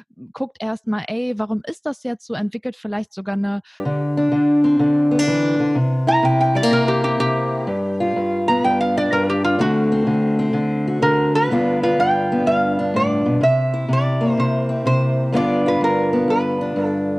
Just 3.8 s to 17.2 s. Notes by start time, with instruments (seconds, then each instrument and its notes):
3.85 steel-string acoustic guitar D3
4.17 steel-string acoustic guitar D4
4.32 steel-string acoustic guitar D3
4.64 steel-string acoustic guitar C4
4.79 steel-string acoustic guitar D3
5.11 steel-string acoustic guitar B3
5.19 steel-string acoustic guitar D4
5.27 steel-string acoustic guitar E3
5.60 steel-string acoustic guitar D3
5.75 steel-string acoustic guitar C3
6.07 steel-string acoustic guitar E4, resonator guitar played with a steel bar A#5
6.23 steel-string acoustic guitar C3, resonator guitar played with a steel bar G5
6.41 resonator guitar played with a steel bar G5
6.55 steel-string acoustic guitar G3, resonator guitar played with a steel bar D5
6.63 steel-string acoustic guitar A#3
6.71 steel-string acoustic guitar C3, resonator guitar played with a steel bar A#4
6.88 resonator guitar played with a steel bar G4
7.04 steel-string acoustic guitar C4, resonator guitar played with a steel bar G4
7.20 steel-string acoustic guitar C3, resonator guitar played with a steel bar G4
7.67 steel-string acoustic guitar G2
8.00 steel-string acoustic guitar F4
8.16 steel-string acoustic guitar G2
8.48 steel-string acoustic guitar B3, resonator guitar played with a steel bar A#5
8.64 steel-string acoustic guitar G2, resonator guitar played with a steel bar G5
8.81 resonator guitar played with a steel bar F5
8.97 steel-string acoustic guitar D4, resonator guitar played with a steel bar D5
9.12 steel-string acoustic guitar G2, resonator guitar played with a steel bar A#4
9.30 resonator guitar played with a steel bar G4
9.44 resonator guitar played with a steel bar F4
9.59 steel-string acoustic guitar D3 A3 C4, resonator guitar played with a steel bar F#4
9.92 steel-string acoustic guitar C4
10.07 steel-string acoustic guitar D3
10.39 steel-string acoustic guitar C4
10.53 steel-string acoustic guitar D3
10.87 steel-string acoustic guitar F#4
11.02 steel-string acoustic guitar D3, resonator guitar played with a steel bar A#4
11.35 resonator guitar played with a steel bar B4
11.50 steel-string acoustic guitar G2 D3 B3 D4 F4
11.83 steel-string acoustic guitar F4, resonator guitar played with a steel bar B4
11.99 steel-string acoustic guitar G2, resonator guitar played with a steel bar G5
12.32 steel-string acoustic guitar B3
12.46 steel-string acoustic guitar G2, resonator guitar played with a steel bar F5
12.79 steel-string acoustic guitar D4
12.94 steel-string acoustic guitar A2, resonator guitar played with a steel bar D5
13.26 steel-string acoustic guitar B2
13.41 steel-string acoustic guitar C3, resonator guitar played with a steel bar E5
13.74 steel-string acoustic guitar E4
13.89 steel-string acoustic guitar C3
13.93 resonator guitar played with a steel bar D5
14.21 steel-string acoustic guitar A#3
14.37 steel-string acoustic guitar C3, resonator guitar played with a steel bar C5
14.69 steel-string acoustic guitar C4
14.86 steel-string acoustic guitar C3, resonator guitar played with a steel bar C5
15.32 steel-string acoustic guitar G2 D3 B3 D4 F4, resonator guitar played with a steel bar D5
15.66 steel-string acoustic guitar F4, resonator guitar played with a steel bar B4
15.81 steel-string acoustic guitar G2, resonator guitar played with a steel bar A#4
16.13 steel-string acoustic guitar B3
16.28 steel-string acoustic guitar G2, resonator guitar played with a steel bar B4
16.61 steel-string acoustic guitar D4
16.76 steel-string acoustic guitar G2
16.85 resonator guitar played with a steel bar A4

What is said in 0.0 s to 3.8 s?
guckt erstmal, ey, warum ist das jetzt so? Entwickelt vielleicht sogar eine